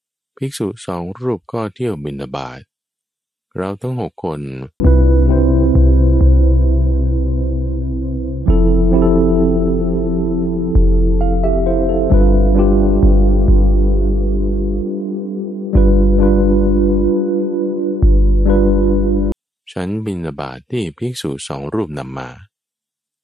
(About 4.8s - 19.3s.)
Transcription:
<<
  \new Staff \with { instrumentName = "Tine electric piano" } { \time 4/4 \key g \mixolydian \tempo 4 = 66 << { r1 | r2. <a' f''>16 <g' e''>16 <e' c''>16 <c' a'>16~ | <c' a'>16 r2. r8. | r1 | } \\ { <c c' e' b'>8 <c c' e' c''>4. r2 | <f c' e' a'>8 <f c' e' g' a'>4. r2 | <g d' f' b'>8 <g d' f' g'>4. r2 | <g d' f' b'>8 <g d' f' b'>4. r4 <g d' f' b'>4 | } >> }
  \new Staff \with { instrumentName = "808-style bass" } { \clef bass \time 4/4 \key g \mixolydian c,4 c,8 c,2~ c,8 | f,,2~ f,,8 f,,4. | g,,4 g,,8 g,,4. r4 | g,,4. r4 g,,4. | }
>>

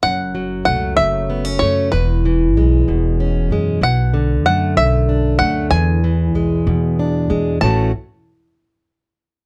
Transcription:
<<
  \new Staff \with { instrumentName = "Five-string banjo" } { \time 6/8 \key a \major \tempo 4. = 63 fis''4 fis''8 e''4 cis''8 | b'2 r4 | fis''4 fis''8 e''4 fis''8 | gis''2~ gis''8 r8 |
a''8 r2 r8 | }
  \new Staff \with { instrumentName = "Steel-string acoustic guitar" } { \clef bass \time 6/8 \key a \major << { r4 a4 b16 cis'16 a8 | r4 gis4 cis'8 gis8 | r4 a4 d'8 a8 | r4 gis4 d'8 gis8 |
<e a cis' fis'>8 r2 r8 | } \\ { fis,8 fis4 cis4. | r8 e4 b,4. | b,8 d4 fis,4. | e,8 e4 b,4. |
a,8 r2 r8 | } >> }
  \new Staff \with { instrumentName = "Upright bass" } { \clef bass \time 6/8 \key a \major fis,,4 cis,8 fis,,4 fis,8 | e,,4 b,,8 e,,4 fis,8 | b,,4 fis,8 b,,4 d,8 | e,4 b,,8 e,4 e,8 |
a,,8 r2 r8 | }
>>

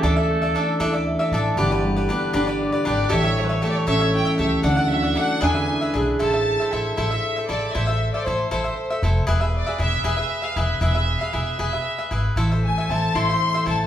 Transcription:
<<
  \new Staff \with { instrumentName = "Violin section" } { \time 6/8 \key d \major \tempo 4. = 78 r2. | r2 r8 d''8 | e''8 cis''32 b'32 cis''16 cis''32 d''32 cis''16 e''8 g''8 e''8 | fis''8 e''8 fis''8 gis''4~ gis''32 r16. |
\key a \minor a''4 e''8 e''4 d''8 | e''8. d''16 c''8 c''4~ c''32 r16. | r8 d''8 e''8 e''8. f''16 e''8 | e''8. f''16 e''8 e''4~ e''32 r16. |
r8 gis''8 a''8 c'''4 a''8 | }
  \new Staff \with { instrumentName = "Cavaquinho" } { \time 6/8 \key d \major <d' a' d'' e''>16 <a' d'' e''>8 <a' d'' e''>16 <d' a' d'' e''>8 <d' a' d'' e''>16 <a' d'' e''>8 <a' d'' e''>16 <d' a' d'' e''>8 | <d' g' b' d''>16 <g' b' d''>8 <g' b' d''>16 <d' g' b' d''>8 <d' g' b' d''>16 <g' b' d''>8 <g' b' d''>16 <d' g' b' d''>8 | <g' a' cis'' e''>16 <a' cis'' e''>8 <a' cis'' e''>16 <g' a' cis'' e''>8 <g' a' cis'' e''>16 <a' cis'' e''>8 <a' cis'' e''>16 <g' a' cis'' e''>8 | <d' a' d'' fis''>16 <a' d'' fis''>8 <a' d'' fis''>16 <d' a' d'' fis''>8 <d' gis' b' e''>16 <gis' b' e''>8 <gis' b' e''>16 <d' gis' b' e''>8 |
\key a \minor <e' a' c'' e''>16 <a' c'' e''>8 <a' c'' e''>16 <e' a' c'' e''>8 <e' a' c'' e''>16 <a' c'' e''>8 <a' c'' e''>16 <e' a' c'' e''>8 | <e' a' c'' e''>16 <a' c'' e''>8 <a' c'' e''>16 <e' a' c'' e''>8 <e' a' c'' e''>16 <a' c'' e''>8 <a' c'' e''>16 <e' a' c'' e''>8 | <e' gis' b' e''>16 <gis' b' e''>8 <gis' b' e''>16 <e' gis' b' e''>8 <e' gis' b' e''>16 <gis' b' e''>8 <gis' b' e''>16 <e' gis' b' e''>8 | <e' gis' b' e''>16 <gis' b' e''>8 <gis' b' e''>16 <e' gis' b' e''>8 <e' gis' b' e''>16 <gis' b' e''>8 <gis' b' e''>16 <e' gis' b' e''>8 |
<e' a' c'' e''>16 <a' c'' e''>8 <a' c'' e''>16 <e' a' c'' e''>8 <e' a' c'' e''>16 <a' c'' e''>8 <a' c'' e''>16 <e' a' c'' e''>8 | }
  \new Staff \with { instrumentName = "Trumpet" } { \time 6/8 \key d \major a'2 r4 | r2. | r2. | r2. |
\key a \minor r2. | r2. | r2. | r2. |
r2. | }
  \new Staff \with { instrumentName = "Harp" } { \time 6/8 \key d \major e8 a8 d'8 e'8 e''8 a''8 | d8 g8 b8 d'8 d''8 g''8 | e8 g8 a8 cis'8 e'8 g'8 | d8 fis8 a8 d'8 e'8 gis'8 |
\key a \minor r2. | r2. | r2. | r2. |
e8 a8 c'8 e'8 e''8 a''8 | }
  \new Staff \with { instrumentName = "Upright bass" } { \clef bass \time 6/8 \key d \major d,4. d,4 a,,8 | g,,4. g,,4 gis,,8 | a,,4. a,,4 cis,8 | d,4. e,4 b,,8 |
\key a \minor a,,4 a,,8 a,,8 r8 a,,8 | a,,4 a,,8 a,,8 r8 f,,8 | e,,4 e,,8 e,,8 r8 e,,8 | e,,4 e,,8 e,,8 r8 gis,,8 |
a,,4 a,,8 a,,8 r8 a,,8 | }
>>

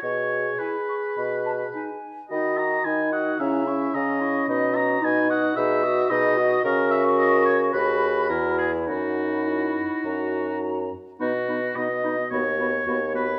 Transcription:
<<
  \new Staff \with { instrumentName = "Flute" } { \time 4/4 \key b \mixolydian \tempo 4 = 108 r4 gis''8 cis'''8 b''8 a''8 gis''4 | \key b \major b''8 dis'''8 b''8 dis'''8 ais''8 cis'''8 ais''8 cis'''8 | b''8 dis'''8 b''8 dis'''8 b''8 dis'''8 b''8 dis'''8 | cis'''2 b''2 |
b''2 ais''4. r8 | b''8 b''8 b''8 b''8 b''8 b''8 b''8 b''8 | }
  \new Staff \with { instrumentName = "Oboe" } { \time 4/4 \key b \mixolydian cis''4 b'2~ b'8 r8 | \key b \major dis''8 ais''8 gis''8 fis''8 e''4 dis''4 | dis''8 ais''8 gis''8 fis''8 e''4 dis''4 | ais'8 e''8 dis''8 cis''8 b'4 ais'8 gis'8 |
fis'2. r4 | fis'4 dis''4 cis''4. b'8 | }
  \new Staff \with { instrumentName = "Clarinet" } { \time 4/4 \key b \mixolydian r4 e'4 r4 dis'4 | \key b \major dis'8 fis'8 dis'8 fis'8 cis'8 e'8 cis'8 e'8 | dis'8 fis'8 dis'8 fis'8 dis'8 fis'8 dis'8 fis'8 | fis'2 fis'4 e'4 |
dis'4 e'4 fis'4. r8 | dis'8 dis'8 dis'8 dis'8 fis'8 fis'8 fis'8 fis'8 | }
  \new Staff \with { instrumentName = "French horn" } { \time 4/4 \key b \mixolydian gis'2.~ gis'8 r8 | \key b \major fis'4 dis'4 e'8 cis'4.~ | cis'4 dis'4 gis'8 fis'8 gis'8 fis'8 | ais'2 gis'4 fis'8 r8 |
dis'2.~ dis'8 r8 | b8 b8 b8 b8 b8 b8 b8 b8 | }
  \new Staff \with { instrumentName = "Bassoon" } { \clef bass \time 4/4 \key b \mixolydian b,4 r4 b,4 r4 | \key b \major dis4 dis4 cis4 cis4 | b,4 b,4 b,4 b,4 | cis2 dis,4 e,4 |
fis,2 fis,4. r8 | b,4 b,4 dis,4 dis,4 | }
>>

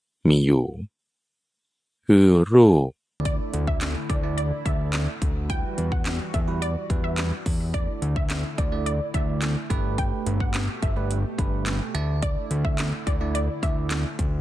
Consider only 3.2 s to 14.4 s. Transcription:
<<
  \new Staff \with { instrumentName = "Synth pluck" } { \time 4/4 \key d \major \tempo 4 = 107 d''8 r16 e''16 r8 d''8 d''8 e''16 r4 r16 | g''8 r16 fis''16 r8 e''8 d''16 r8 e''8 r8. | d''8 r16 e''16 r8 d''8 d''8 e''16 r4 r16 | g''8 r16 fis''16 r8 e''4 r4. |
d''8 r16 e''16 r8 d''8 d''8 e''16 r4 r16 | }
  \new Staff \with { instrumentName = "Tine electric piano" } { \time 4/4 \key d \major <a d' e' d''>4 r8 <e' d''>16 <a d' e' d''>8 r16 <a d' e' d''>8. r8. | <g e' fis' b'>8. r8. <fis' a'>16 <g e' fis' b'>8 r16 <g e' fis' b'>8. r8. | <a d' e' d''>8. r8. <e' d''>16 <a d' e' d''>8 r16 <a d' e' d''>8. r16 <a d' g' b'>8~ | <a d' g' b'>4 r8 <g' a'>16 <a d' g' b'>8 r16 <a d' g' b'>8. r16 <a d' e' d''>8~ |
<a d' e' d''>4 r8 <e' d''>16 <a d' e' d''>8 r16 <a d' e' d''>8. r8. | }
  \new Staff \with { instrumentName = "Analog synth pad" } { \time 4/4 \key d \major << { <d e'>1 | <e fis'>1 | <d e'>2.~ <d e'>8 <b, g'>8~ | <b, g'>2.~ <b, g'>8 <d e'>8~ |
<d e'>1 | } \\ { a1 | g1 | a1~ | a1~ |
a1 | } >> }
  \new Staff \with { instrumentName = "Analog synth bass" } { \clef bass \time 4/4 \key d \major d,8 d,4 d,4 d,4 d,8~ | d,8 e,4 e,4 e,4 e,8~ | e,8 d,4 d,4 d,4 g,,8~ | g,,8 g,,4 g,,4 g,,4 d,8~ |
d,8 d,4 d,4 d,4 d,8 | }
  \new DrumStaff \with { instrumentName = "Drums" } \drummode { \time 4/4 <hh bd>8 hh16 bd16 <hc hh sn>8 <hh bd>8 hh8 <hh bd>8 <hc hh sn>8 <hh bd>8 | <hh bd>8 hh16 bd16 <hc hh sn>8 <hh bd>8 hh8 <hh bd>8 <hc hh sn>8 <hho bd>8 | <hh bd>8 hh16 bd16 <hc hh sn>8 <hh bd>8 hh8 <hh bd>8 <hc hh sn>8 <hh bd>8 | <hh bd>8 hh16 bd16 <hc hh sn>8 <hh bd>8 hh8 <hh bd>8 <hc hh sn>8 hh8 |
<hh bd>8 hh16 bd16 <hc hh sn>8 <hh bd>8 hh8 <hh bd>8 <hc hh sn>8 <hh bd>8 | }
>>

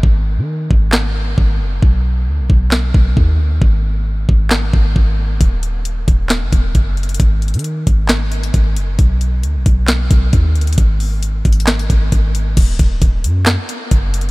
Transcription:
<<
  \new Staff \with { instrumentName = "808-style bass" } { \clef bass \time 4/4 \key ees \minor \tempo 4 = 134 aes,,8. ees8. aes,,4. aes,,8 ges,,8 | b,,4 d,16 b,,16 b,,4 b,,8 dis,8 d,16 dis,16 | aes,,4. aes,,4 aes,,8 aes,,4 | ees,,4. ees,,8. ges,,16 ees,,8 ges,,4 |
aes,,8. ees8. aes,,4. aes,,8 ges,,8 | b,,4 d,16 b,,16 b,,4 b,,8 dis,8 d,16 dis,16 | aes,,4. aes,,4 aes,,8 aes,,4 | ees,,8 ees,,8 ees,,8 ges,8. r8. ges,,4 | }
  \new DrumStaff \with { instrumentName = "Drums" } \drummode { \time 4/4 bd4 r8 bd8 <hc sn>4 bd4 | bd4 r8 bd8 <hc sn>8 bd8 bd4 | bd4 r8 bd8 <hc sn>8 bd8 bd4 | <hh bd>8 hh8 hh8 <hh bd>8 <hc hh sn>8 <hh bd>8 <hh bd>8 hh32 hh32 hh32 hh32 |
<hh bd>8 hh32 hh32 hh32 hh32 hh8 <hh bd>8 <hc hh sn>8 hh16 hh16 <hh bd>8 hh8 | <hh bd>8 hh8 hh8 <hh bd>8 <hc hh sn>8 <hh bd>8 <hh bd>8 hh32 hh32 hh32 hh32 | <hh bd>8 hho8 \tuplet 3/2 { hh16 r16 r16 <hh bd>16 hh16 hh16 } <hc hh sn>16 hh16 <hh bd>8 <hh bd>8 hh8 | <cymc hh bd>8 <hh bd>8 <hh bd>8 hh8 <hc hh sn>8 hh8 \tuplet 3/2 { <hh bd>16 r16 r16 hh16 hh16 r16 } | }
>>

